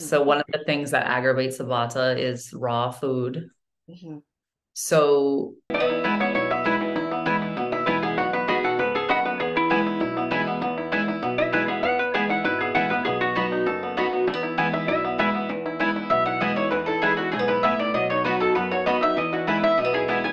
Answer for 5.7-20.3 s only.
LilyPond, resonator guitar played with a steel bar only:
\new Staff \with { instrumentName = "Resonator guitar played with a steel bar" } { \time 4/4 \key e \major \tempo 4 = 197 e''4. cis''8 cis''8 e''4.~ | e''8 r2 e''8 b'8 gis'8 | fis''8 b'8 gis'8 fis''8 b'8 gis'8 fis''8 b'8 | gis'8 e'2. r8 |
r2 r8 e''8 b'8 gis'8 | fis''8 b'8 gis'8 fis''8 b'8 gis'8 fis''8 b'8 | gis'8 fis'2. r8 | r4. e''8 e''4 e''4 |
r2 e''8 fis''8 dis''8 cis''8 | b'8 a'8 gis'8 fis'8 gis'8 b'8 e''8 d''8 | dis''8 cis''8 b'8 a'8 b'8 cis''8 dis''8 e''8 | dis''8 fis'8 b'8 e''8 dis''8 gis'8 r8 gis''8 | }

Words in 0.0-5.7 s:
So one of the things that aggravates the vata is raw food. Mm-hmm. So